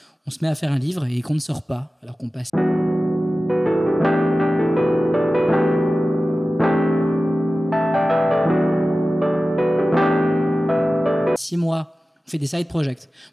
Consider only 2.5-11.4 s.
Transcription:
X:1
M:4/4
L:1/16
Q:"Swing 16ths" 1/4=81
K:Em
V:1 name="Reed electric piano"
z4 z [FB] [EA] [DG]2 z [DG] [EA] [FB]2 [Ad] [FB]- | [FB] z8 z3 [ea] [dg] [Be] [Ad]- | [Ad] z3 [Ad]2 [FB] [DG]2 z3 [Be]2 [Ad] [FB] |]
V:2 name="Reed electric piano"
[E,G,B,DF]4 z4 [E,A,B,DG]4 z4 | [E,A,B,DG]4 z2 [E,A,CDG]6 z4 | [E,G,B,DF]4 z4 [E,A,B,^CDG]4 z4 |]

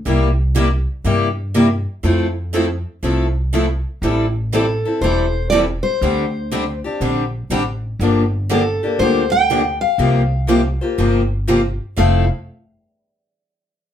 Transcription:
X:1
M:4/4
L:1/8
Q:"Swing" 1/4=121
K:F
V:1 name="Steel-string acoustic guitar"
z8 | z8 | z2 A2 c2 d c- | c3 z4 z |
z2 A2 c g2 f- | f6 z2 | f z6 z |]
V:2 name="Steel-string acoustic guitar"
[C,G,B,EG] z [C,G,B,EG] z [C,G,B,EG] z [C,G,B,EG] z | [F,A,CEA] z [F,A,CEA] z [F,A,CEA] z [F,A,CEA] z | [E,G,CEA] z [E,G,CEA] [CEA] [E,G,CEA] z [E,G,CEA] z | [D,G,CDG] z [D,G,CDG] [CDG] [D,G,CDG] z [D,G,CDG] z |
[D,F,B,DG] z [D,F,B,DG] [B,DG] [D,F,B,DG] z [D,F,B,DG] z | [C,F,B,FGc] z [C,F,B,FGc] [B,FGc] [C,F,B,FGc] z [C,F,B,FGc] z | [F,A,CEA] z6 z |]
V:3 name="Steel-string acoustic guitar"
[C,G,B,EG] z [C,G,B,EG] z [C,G,B,EG] z [C,G,B,EG] z | [F,CEA] z [F,CEA] z [F,CEA] z [F,CEA] z | [E,G,CEA] z [E,G,CEA] z [E,G,CEA] z [E,G,CEA] z | [D,G,CDG] z [D,G,CDG] z [D,G,CDG] z [D,G,CDG] z |
[D,F,B,DG] z [D,F,B,DG] z [D,F,B,DG] z [D,F,B,DG] z | [C,F,B,FG] z [C,F,B,FG] z [C,F,B,FG] z [C,F,B,FG] z | [F,CEA] z6 z |]
V:4 name="Upright bass" clef=bass
C,,4 G,,4 | F,,4 C,,4 | A,,,4 E,,,4 | D,,4 B,,,2 A,,,2 |
G,,,4 D,,4 | C,,4 G,,,4 | F,,, z6 z |]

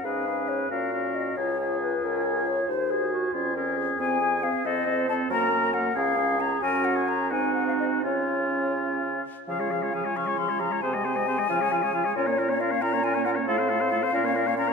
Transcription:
X:1
M:6/8
L:1/16
Q:3/8=91
K:C#mix
V:1 name="Flute"
e4 c2 e4 d2 | c4 B2 A4 c2 | ^B4 z8 | [K:Db] a4 f2 e4 =a2 |
b4 g2 f4 b2 | a2 g2 b2 a2 g f e2 | d6 z6 | f4 a2 d'2 c'2 b2 |
a12 | d4 f2 b2 a2 g2 | f8- f2 b2 |]
V:2 name="Oboe"
B2 B4 A2 A4 | G2 G6 G4 | z2 G4 G2 G4 | [K:Db] A2 A2 A2 =A2 A2 A2 |
B2 B2 B2 A2 A2 A2 | B3 A3 G6 | F8- F2 z2 | f d f d f d f d f d f d |
c e c e c e f d f d f d | B d B d B d B d B d B d | =A c A c A c B d B d B d |]
V:3 name="Clarinet"
G6 F6 | G6 c6 | ^B2 G2 F2 E2 A2 G2- | [K:Db] ^G6 c6 |
B4 z2 A6 | G6 E6 | F8- F z3 | A F A F A F A F A F A F |
A c A c A c F A F A F A | F D F D F D F D F D F D | F =A F A F A F D F D F D |]
V:4 name="French horn"
C2 C4 C2 C4 | E2 E6 E4 | z2 F4 C2 C4 | [K:Db] C2 C2 C2 C2 C2 C2 |
B,2 B,2 B,2 D2 D2 D2 | D6 C6 | D8- D2 z2 | F, A, F, A, F, A, F, A, F, A, F, A, |
C A, C A, C A, F, A, F, A, F, A, | D B, D B, D B, D B, D B, D B, | =A, C A, C A, C D B, D B, D B, |]
V:5 name="Bassoon" clef=bass
G,,6 A,,6 | C,,6 C,,6 | D,,6 E,,6 | [K:Db] F,,6 F,,6 |
G,,6 D,,6 | G,,6 A,,6 | D,8- D,2 z2 | D,6 D,6 |
C,6 D,6 | B,,6 B,,6 | =A,,6 B,,6 |]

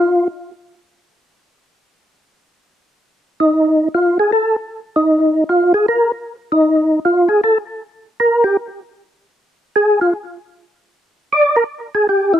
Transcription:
X:1
M:4/4
L:1/8
Q:"Swing" 1/4=155
K:Eblyd
V:1 name="Tonewheel organ"
F z6 z | z8 | z E3 F _A =A z | z E3 F _A B z |
z E3 F _A =A z | z2 B G z4 | z2 _A F z4 | z2 d B z _A G =E |]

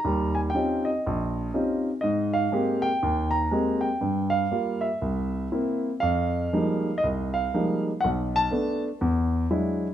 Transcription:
X:1
M:4/4
L:1/8
Q:"Swing" 1/4=121
K:Fm
V:1 name="Grand piano"
b a g e4 z | e f2 g2 b2 g- | g f2 _f4 z | f4 e f2 z |
^f =a2 z4 z |]
V:2 name="Grand piano"
[E,,G,]2 [CDEFG] z B,,,2 [CDEFG] z | A,,2 [A,B,CG] z E,,2 [A,B,CG] z | G,,2 [G,B,F] z C,,2 [B,C=E] z | F,,2 [F,G,A,B,E] z C,,2 [F,G,A,B,E] z |
=B,,,2 [=A,=B,=D] z =E,,2 [^F,^G,D=E] z |]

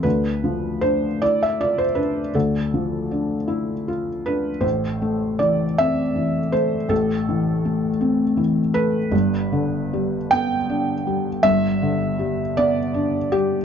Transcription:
X:1
M:6/8
L:1/16
Q:3/8=53
K:Ddor
V:1 name="Felt piano"
B4 c2 d e d c B2 | A8 z2 B2 | c4 d2 e4 c2 | A8 z2 B2- |
B6 g6 | e6 d4 G2 |]
V:2 name="Felt piano" clef=bass
[D,,D,]2 F,2 D2 E2 F2 D2 | [D,,D,]2 F,2 D2 E2 F2 D2 | [A,,,A,,]2 A,2 E,2 C2 E,2 A,2 | [A,,,A,,]2 E,2 A,2 C2 E,2 A,2 |
[G,,,G,,]2 D,2 G,2 B,2 D2 G,2 | [G,,,G,,]2 D,2 G,2 B,2 D2 G,2 |]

